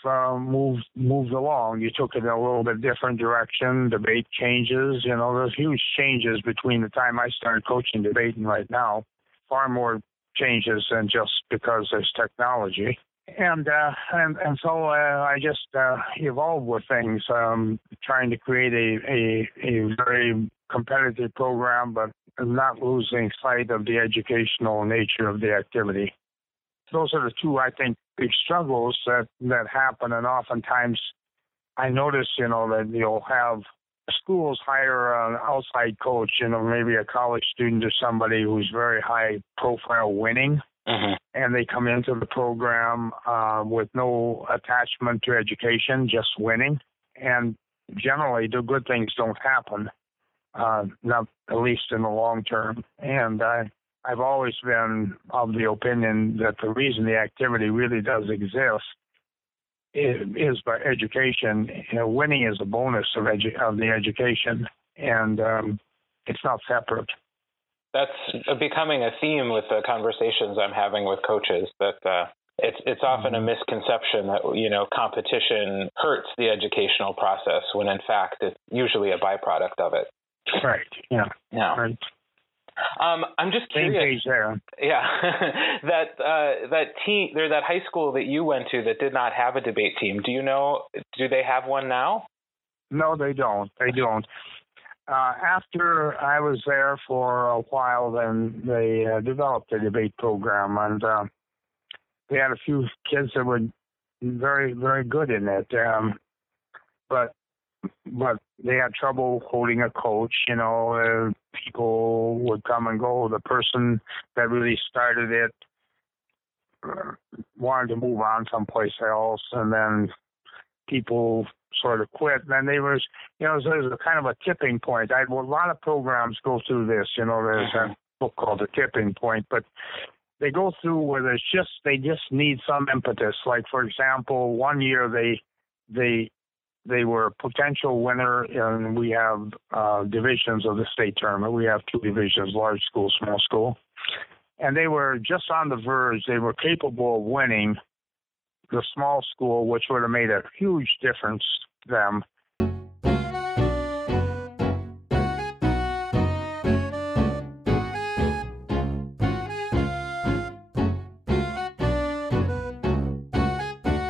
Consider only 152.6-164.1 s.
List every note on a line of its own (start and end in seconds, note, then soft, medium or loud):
152.60 152.75 F#1 medium
152.60 152.75 A3 medium
152.60 152.75 C#4 medium
152.60 152.75 F#4 medium
153.04 153.27 C#2 loud
153.04 153.14 C#3 medium
153.04 153.14 F#3 loud
153.04 153.27 A3 medium
153.04 153.14 A3 medium
153.04 153.27 C#4 medium
153.04 153.15 C#4 medium
153.04 153.30 F4 medium
153.04 153.27 F#4 loud
153.04 153.15 F#4 medium
153.04 153.30 F5 medium
153.31 153.55 F#4 medium
153.31 153.59 F#5 loud
153.57 153.79 B1 medium
153.57 153.66 B2 medium
153.57 153.66 D3 medium
153.57 153.79 B3 medium
153.57 153.66 B3 medium
153.57 153.79 D4 medium
153.57 153.66 D4 medium
153.57 154.06 D4 medium
153.57 153.79 F#4 medium
153.57 153.67 F#4 loud
153.57 154.07 D5 medium
154.08 154.30 F#1 medium
154.08 154.17 B2 medium
154.08 154.18 D3 medium
154.08 154.18 B3 medium
154.08 154.30 B3 medium
154.08 154.46 B3 medium
154.08 154.30 D4 medium
154.08 154.18 D4 medium
154.08 154.31 F#4 loud
154.08 154.18 F#4 loud
154.12 154.47 B4 medium
154.59 154.82 F#1 medium
154.59 154.69 C#3 loud
154.59 154.69 E3 loud
154.59 154.69 A#3 loud
154.59 154.82 A#3 medium
154.59 154.69 C#4 loud
154.59 154.82 E4 medium
154.59 154.69 F#4 loud
154.59 154.82 F#4 medium
155.11 155.33 C#2 loud
155.11 155.20 C#3 loud
155.11 155.20 E3 medium
155.11 155.20 A#3 loud
155.11 155.33 A#3 medium
155.11 155.20 C#4 loud
155.11 155.33 E4 medium
155.11 155.20 F#4 medium
155.11 155.33 F#4 loud
155.11 155.36 F#4 medium
155.11 155.39 F#5 loud
155.38 155.49 G#4 medium
155.38 155.50 G#5 loud
155.62 155.84 B1 loud
155.62 155.71 B2 medium
155.62 155.71 F#3 loud
155.62 155.71 B3 loud
155.62 155.85 B3 medium
155.62 155.71 D#4 loud
155.62 155.85 D#4 medium
155.62 155.72 F#4 loud
155.62 156.11 F#4 medium
155.62 155.85 F#4 medium
155.62 156.11 F#5 loud
156.13 156.35 F#1 loud
156.13 156.22 B2 medium
156.13 156.22 F#3 medium
156.13 156.22 B3 loud
156.13 156.36 B3 medium
156.13 156.23 D#4 medium
156.13 156.36 D#4 medium
156.13 156.62 D#4 medium
156.13 156.23 F#4 loud
156.13 156.36 F#4 loud
156.13 156.62 D#5 medium
156.64 156.86 F#1 medium
156.64 156.73 C#3 medium
156.64 156.74 F#3 loud
156.64 156.74 A3 loud
156.64 156.87 A3 medium
156.64 156.74 C#4 medium
156.64 156.89 C#4 medium
156.64 156.87 C#4 medium
156.64 156.74 F#4 loud
156.64 156.87 F#4 medium
156.64 156.89 C#5 loud
156.92 157.39 D4 medium
156.92 157.39 D5 medium
157.15 157.38 C#2 loud
157.15 157.25 C#3 medium
157.15 157.25 F#3 medium
157.15 157.25 A3 loud
157.15 157.38 A3 medium
157.15 157.25 C#4 medium
157.15 157.38 C#4 medium
157.15 157.25 F#4 loud
157.15 157.38 F#4 medium
157.66 157.89 G#1 loud
157.66 157.76 B2 loud
157.66 157.76 D3 loud
157.66 157.76 G#3 loud
157.66 157.76 B3 loud
157.66 157.89 B3 medium
157.66 157.89 D4 medium
157.66 157.92 F#4 medium
157.66 157.76 G#4 loud
157.66 157.89 G#4 loud
157.66 157.94 F#5 medium
157.93 158.41 G#4 medium
157.93 158.42 G#5 loud
158.17 158.40 D2 medium
158.17 158.27 B2 medium
158.17 158.27 D3 medium
158.17 158.27 G#3 medium
158.17 158.28 B3 loud
158.17 158.40 B3 medium
158.17 158.41 D4 medium
158.17 158.28 G#4 loud
158.17 158.41 G#4 medium
158.43 158.68 B1 medium
158.69 158.91 C#2 loud
158.69 158.79 C#3 medium
158.69 158.79 F3 loud
158.69 158.92 G#3 medium
158.69 158.79 G#3 loud
158.69 158.92 C#4 medium
158.69 158.79 C#4 loud
158.69 158.92 F4 medium
158.69 158.79 F4 medium
159.20 159.42 G#1 loud
159.20 159.30 C#3 medium
159.20 159.30 F3 medium
159.20 159.43 G#3 medium
159.20 159.31 G#3 medium
159.20 159.31 C#4 loud
159.20 159.43 C#4 medium
159.20 159.43 F4 medium
159.20 159.31 F4 medium
159.20 159.46 F#4 medium
159.20 159.46 F#5 medium
159.48 159.72 G#4 medium
159.48 159.72 G#5 loud
159.72 159.94 C#2 loud
159.72 159.82 C#3 loud
159.72 159.82 F3 medium
159.72 159.82 G#3 loud
159.72 159.95 G#3 medium
159.72 159.82 C#4 loud
159.72 159.95 C#4 medium
159.72 159.82 F4 medium
159.72 159.95 F4 medium
159.72 160.48 F4 medium
159.72 160.48 F5 medium
160.24 160.46 G#1 medium
160.24 160.34 C#3 medium
160.24 160.34 F3 medium
160.24 160.47 G#3 medium
160.24 160.34 G#3 medium
160.24 160.47 C#4 medium
160.24 160.34 C#4 medium
160.24 160.34 F4 medium
160.24 160.47 F4 medium
160.76 160.98 F#1 medium
160.76 160.86 C#3 loud
160.76 160.86 F#3 loud
160.76 160.99 A3 medium
160.76 160.86 A3 medium
160.76 160.99 C#4 medium
160.76 160.86 C#4 medium
160.76 160.99 F#4 medium
160.76 160.86 F#4 loud
161.28 161.50 C#2 medium
161.28 161.38 C#3 medium
161.28 161.38 F#3 medium
161.28 161.50 A3 medium
161.28 161.38 A3 medium
161.28 161.50 C#4 medium
161.28 161.38 C#4 medium
161.28 161.53 F4 medium
161.28 161.50 F#4 medium
161.28 161.38 F#4 medium
161.28 161.56 F5 medium
161.55 161.67 F#4 medium
161.55 161.67 F#5 loud
161.79 162.01 B1 medium
161.79 161.89 B2 medium
161.79 161.89 D3 loud
161.79 162.01 B3 medium
161.79 161.89 B3 medium
161.79 162.02 D4 medium
161.79 161.89 D4 loud
161.79 162.28 D4 medium
161.79 162.02 F#4 medium
161.79 161.89 F#4 loud
161.79 162.29 D5 loud
162.30 162.53 F#1 loud
162.30 162.40 B2 medium
162.30 162.41 D3 medium
162.30 162.52 B3 medium
162.30 162.41 B3 medium
162.30 162.38 B3 medium
162.30 162.52 D4 medium
162.30 162.41 D4 medium
162.30 162.53 F#4 medium
162.30 162.41 F#4 medium
162.30 162.39 B4 medium
162.38 162.45 C#4 medium
162.38 162.46 C#5 medium
162.46 162.69 B3 medium
162.46 162.70 B4 medium
162.57 162.82 B1 medium
162.83 163.04 C#2 loud
162.83 162.92 C#3 medium
162.83 162.92 F#3 loud
162.83 163.04 A3 medium
162.83 162.92 A3 medium
162.83 163.04 C#4 medium
162.83 162.92 C#4 loud
162.83 163.05 F#4 medium
162.83 162.92 F#4 loud
163.33 163.55 C#2 loud
163.33 163.43 C#3 loud
163.33 163.43 F#3 medium
163.33 163.55 A3 medium
163.33 163.43 A3 medium
163.33 163.56 C#4 medium
163.33 163.43 C#4 medium
163.33 163.56 F#4 loud
163.33 163.58 F#4 medium
163.33 163.43 F#4 loud
163.33 163.60 F#5 loud
163.59 163.71 G#4 medium
163.59 163.71 G#5 loud
163.85 164.06 D2 loud
163.85 163.94 D3 medium
163.85 164.06 A3 medium
163.85 163.94 A3 medium
163.85 164.07 D4 medium
163.85 163.94 D4 loud
163.85 164.07 F#4 medium
163.85 164.09 F#4 medium
163.85 163.94 F#4 loud
163.85 164.09 F#5 loud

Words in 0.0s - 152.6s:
uh, moved moved along. You took it in a little bit different direction. Debate changes. You know, there's huge changes between the time I started coaching debate and right now. Far more changes than just because there's technology and uh, and and so uh, I just uh, evolved with things, um, trying to create a, a a very competitive program, but not losing sight of the educational nature of the activity. Those are the two I think big struggles that that happen, and oftentimes I notice, you know, that you'll have schools hire an outside coach, you know, maybe a college student or somebody who's very high profile winning Mm-hmm. And they come into the program uh, with no attachment to education, just winning. And generally, the good things don't happen, uh, not at least in the long term. And I, I've always been of the opinion that the reason the activity really does exist is, is by education. You know, winning is a bonus of, edu- of the education, and um, it's not separate that's becoming a theme with the conversations I'm having with coaches that uh, it's it's often a mm-hmm. misconception that you know competition hurts the educational process when in fact it's usually a byproduct of it. Right. Yeah. Yeah. Right. Um, I'm just curious. there. Yeah, that uh, that team, there, that high school that you went to that did not have a debate team. Do you know? Do they have one now? No, they don't. They don't uh, after I was there for a while, then they uh, developed a debate program, and uh, they had a few kids that were very, very good in it. Um, but but they had trouble holding a coach. You know, uh, people would come and go. The person that really started it uh, wanted to move on someplace else, and then people sort of quit. And then they was, you know, there was a kind of a tipping point. I well, a lot of programs go through this. You know, there's mm-hmm. a book called The Tipping Point, but they go through where there's just they just need some impetus. Like for example, one year they they they were a potential winner, and we have uh, divisions of the state tournament. We have two divisions: large school, small school, and they were just on the verge. They were capable of winning the small school, which would have made a huge difference to them.